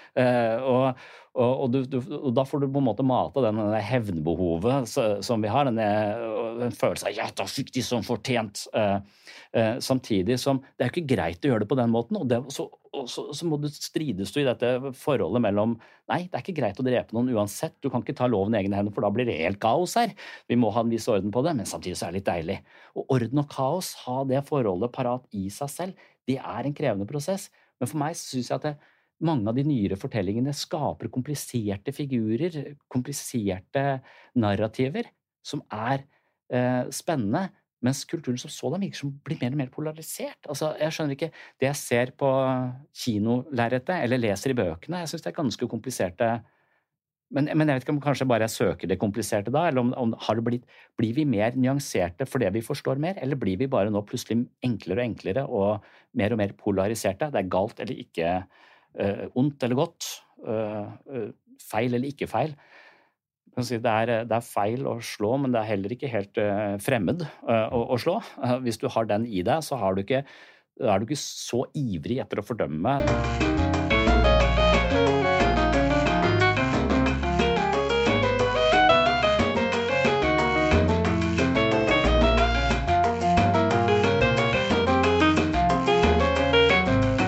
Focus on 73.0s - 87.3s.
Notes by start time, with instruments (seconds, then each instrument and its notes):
Already playing: upright bass C2, alto saxophone D4
73.07 grand piano A#2 A#3 A#4, high bongo, high conga, high timbale, long guiro, maracas
73.24 high bongo, high conga, high timbale, maracas
73.40 grand piano D#3 D#4 G4, high bongo, high conga, high timbale, low timbale, short guiro, claves, maracas
73.57 upright bass F2, grand piano C#3 C#4 D#4, high bongo, high conga, short guiro, maracas
73.73 high bongo, high conga, high timbale, long guiro, maracas
73.90 upright bass B1, grand piano A2 A3 A4, alto saxophone C#5, high conga, high timbale, claves
74.07 upright bass A#1, alto saxophone F5, high bongo, low bongo, high conga, low timbale, short guiro, maracas
74.23 grand piano C#3 C#4 C#5, alto saxophone D#5, high bongo, high conga, short guiro, maracas
74.40 alto saxophone C#5, high bongo, high conga, high timbale, long guiro, claves, maracas
74.57 grand piano F3 F4 G#4, alto saxophone D#5, high conga, high timbale
74.73 alto saxophone C#5, high bongo, high conga, high timbale, low timbale, short guiro, claves, maracas
74.84 alto saxophone C5
74.90 upright bass F2, grand piano C#3 C#4 C#5, high conga, high timbale, short guiro, maracas
74.95 alto saxophone A#4
75.06 alto saxophone G#4, high bongo, high conga, long guiro, maracas
75.22 grand piano C#3 C#4 C#5, alto saxophone F#4, high conga
75.39 upright bass A#1, grand piano F3 F4 G#4, alto saxophone F4, high bongo, low bongo, high conga, high timbale, low timbale, short guiro, claves, maracas
75.56 alto saxophone D#4, high conga, short guiro, maracas
75.73 grand piano C#3 C#4 C#5, alto saxophone C#4, high bongo, high conga, high timbale, long guiro, maracas
75.90 alto saxophone D4, high bongo, high conga, high timbale
76.06 grand piano F3 F4 G#4, alto saxophone D#4, high bongo, high conga, high timbale, low timbale, short guiro, claves, maracas
76.22 upright bass G#1, grand piano D#3 D#4 F#4, alto saxophone F4, high bongo, high conga, short guiro, maracas
76.40 alto saxophone F#4, high conga, high timbale, long guiro, maracas
76.55 upright bass C2, grand piano C3 C4 C5, high conga, high timbale, claves
76.73 upright bass C#2, low bongo, high conga, low timbale, short guiro, maracas
76.90 grand piano C3 C4 C5, low bongo, high conga, short guiro, maracas
77.06 high bongo, high conga, high timbale, long guiro, claves, maracas
77.22 grand piano F3 F4 F5, high conga, high timbale
77.39 alto saxophone A#4, high bongo, high conga, high timbale, low timbale, short guiro, claves, maracas
77.56 upright bass C#2, grand piano G#3 G#4 G#5, alto saxophone G4, high conga, high timbale, short guiro, maracas
77.72 grand piano C#4 C#5 C#6, alto saxophone G#4, high bongo, high conga, long guiro, maracas
77.89 grand piano G#3 G#4 G#5, alto saxophone A#4, high conga, maracas
78.05 upright bass G#1, alto saxophone C#5, high bongo, low bongo, high conga, high timbale, low timbale, short guiro, claves, maracas
78.23 grand piano B3 B4 B5, alto saxophone C5, short guiro, maracas
78.39 grand piano B2 B3 B4, alto saxophone B4, high bongo, high conga, high timbale, long guiro, maracas
78.56 alto saxophone D#5, high bongo, high conga, high timbale
78.72 grand piano D#3 D#4 D#5, alto saxophone F#5, high bongo, high conga, high timbale, low timbale, short guiro, claves, maracas
78.89 upright bass C#2, grand piano B2 B3 B4, alto saxophone E5, high bongo, high conga, short guiro, maracas
79.05 alto saxophone F5, high bongo, high conga, high timbale, long guiro, maracas
79.22 grand piano G#3 G#4 G#5, alto saxophone D#5, high conga, high timbale, claves
79.39 upright bass F#2, alto saxophone C#5, high bongo, low bongo, high conga, low timbale, short guiro, maracas
79.55 grand piano A#3 A#4 A#5, alto saxophone C5, high bongo, high conga, short guiro, maracas
79.72 alto saxophone A#4, high bongo, high conga, high timbale, long guiro, claves, maracas
79.88 grand piano C#3 C#4 C#5, alto saxophone C5, high conga, high timbale
80.05 alto saxophone G#4, high bongo, high conga, high timbale, low timbale, short guiro, claves, maracas
80.22 upright bass C#2, grand piano D#3 D#4 D#5, alto saxophone F#4, high conga, high timbale, short guiro, maracas
80.38 grand piano A#3 A#4 A#5, high bongo, high conga, long guiro, maracas
80.55 grand piano D#3 D#4 D#5, high conga
80.71 upright bass F2, high bongo, low bongo, high conga, high timbale, low timbale, short guiro, claves, maracas
80.88 grand piano A3 A4 A5, short guiro, maracas
81.05 grand piano A2 A3 A4, high bongo, high timbale, long guiro, maracas
81.21 high bongo, high conga, high timbale, maracas
81.38 grand piano C3 C4 C5, high bongo, high conga, high timbale, low timbale, short guiro, claves, maracas
81.54 upright bass C2, grand piano A2 A3 A4, alto saxophone C#5, high bongo, high conga, short guiro, maracas
81.71 alto saxophone C5, high bongo, high conga, high timbale, long guiro, maracas
81.87 upright bass C2, grand piano D#3 D#4 D#5, alto saxophone C#5, high bongo, high conga, high timbale, claves, maracas
82.04 upright bass A#1, alto saxophone D#5, high bongo, high conga, low timbale, short guiro, maracas
82.21 grand piano A#3 A#4 A#5, alto saxophone E5, low bongo, high conga, low timbale, short guiro, maracas
82.37 alto saxophone F5, high bongo, high conga, high timbale, long guiro, claves, maracas
82.54 grand piano C#3 C#4 C#5, high conga, high timbale
82.70 high bongo, high conga, high timbale, low timbale, short guiro, claves, maracas
82.87 upright bass F2, grand piano F3 F4 F5, high conga, high timbale, short guiro, maracas
83.03 grand piano A#3 A#4 A#5, high bongo, high conga, long guiro, maracas
83.21 grand piano F3 F4 F5, high conga, maracas
83.37 upright bass G2, high bongo, low bongo, high conga, high timbale, low timbale, short guiro, claves, maracas
83.54 grand piano A#3 A#4 A#5, alto saxophone E4, short guiro, maracas
83.70 grand piano A#2 A#3 A#4, alto saxophone F4, high bongo, high conga, high timbale, long guiro, maracas
83.87 alto saxophone G#4, high bongo, high conga, high timbale
84.03 grand piano C#3 C#4 C#5, alto saxophone A#4, high bongo, high conga, high timbale, low timbale, short guiro, claves, maracas
84.20 upright bass C2, grand piano A#2 A#3 A#4, alto saxophone C5, high bongo, high conga, short guiro, maracas
84.37 alto saxophone C#5, high bongo, high conga, high timbale, long guiro, maracas
84.53 upright bass E2, grand piano G3 G4 G5, alto saxophone C5, high conga, high timbale, claves
84.70 upright bass F2, alto saxophone A#4, high bongo, low bongo, high conga, low timbale, short guiro, maracas
84.87 grand piano C4 C5 C6, alto saxophone G4, high bongo, high conga, short guiro, maracas
85.03 alto saxophone G#4, high bongo, high conga, high timbale, long guiro, claves, maracas
85.20 grand piano D#3 D#4 D#5, alto saxophone D#4, high conga, high timbale, maracas
85.36 high bongo, high conga, high timbale, low timbale, short guiro, claves, maracas
85.52 upright bass C2, grand piano F3 F4 F5, high conga, high timbale, short guiro, maracas
85.69 grand piano C4 C5 C6, high bongo, long guiro, maracas
85.86 grand piano F3 F4 F5, alto saxophone G#4, high conga, maracas
86.02 upright bass D#2, high bongo, low bongo, high conga, high timbale, low timbale, short guiro, claves, maracas
86.19 grand piano C#4 C#5 C#6, alto saxophone C5, short guiro, maracas
86.36 grand piano C#3 C#4 C#5, high bongo, high timbale, long guiro, maracas
86.53 alto saxophone A#4, high conga, high timbale
86.69 grand piano F#3 F#4 F#5, alto saxophone C#5, high bongo, high conga, high timbale, low timbale, short guiro, claves, maracas
86.85 upright bass G#1, grand piano C3 C4 C5, high conga, short guiro, maracas
87.02 high conga, high timbale, long guiro, maracas
87.18 upright bass G#1, grand piano F#3 F#4 F#5, low bongo, high conga, high timbale, claves, maracas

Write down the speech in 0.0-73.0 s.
Uh, og, og, og, du, du, og, da får du på en måte mate den, den hevnbehovet som vi har. denne, en følelse av 'ja, da fikk de som fortjent'. Uh, samtidig som det er ikke greit å gjøre det på den måten. Og, det, så, så, så, må du strides du i dette forholdet mellom Nei, det er ikke greit å drepe noen uansett. Du kan ikke ta loven i egne hender, for da blir det helt kaos her. Vi må ha en viss orden på det, men samtidig så er det litt deilig. Og orden og kaos, ha det forholdet parat i seg selv det er en krevende prosess. Men for meg syns jeg at det, mange av de nyere fortellingene skaper kompliserte figurer, kompliserte narrativer, som er eh, spennende. Mens kulturen som sådan virker som blir mer og mer polarisert. Altså, jeg skjønner ikke Det jeg ser på kinolerretet, eller leser i bøkene, jeg syns det er ganske kompliserte men, men, jeg vet ikke om kanskje bare jeg søker det kompliserte da, eller om, om har det blitt, blir vi mer nyanserte fordi vi forstår mer, eller blir vi bare nå plutselig enklere og enklere og mer og mer polariserte? Det er galt eller ikke, uh, ondt eller godt, uh, uh, feil eller ikke feil. Det, er, det, er, feil å slå, men det er heller ikke helt fremmed å, å, slå. hvis du har den i deg, så du ikke, er du ikke så ivrig etter å fordømme.